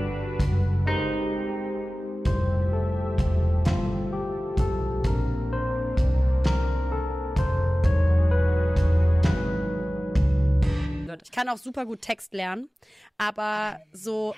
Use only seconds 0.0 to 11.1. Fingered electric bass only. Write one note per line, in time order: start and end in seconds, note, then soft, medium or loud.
0.00 0.36 G1 loud
0.40 0.86 F#1 medium
2.26 3.15 F1 loud
3.19 3.66 E1 medium
3.66 4.55 G1 medium
4.58 5.00 B1 medium
5.05 5.94 A#1 loud
5.98 7.33 C2 medium
7.37 7.80 F1 medium
7.84 8.73 E1 medium
8.77 9.24 E1 medium
9.24 10.13 G#1 medium
10.16 10.59 C#2 medium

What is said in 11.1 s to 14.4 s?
Wörter- Ich kann auch super gut Text lernen. Aber so,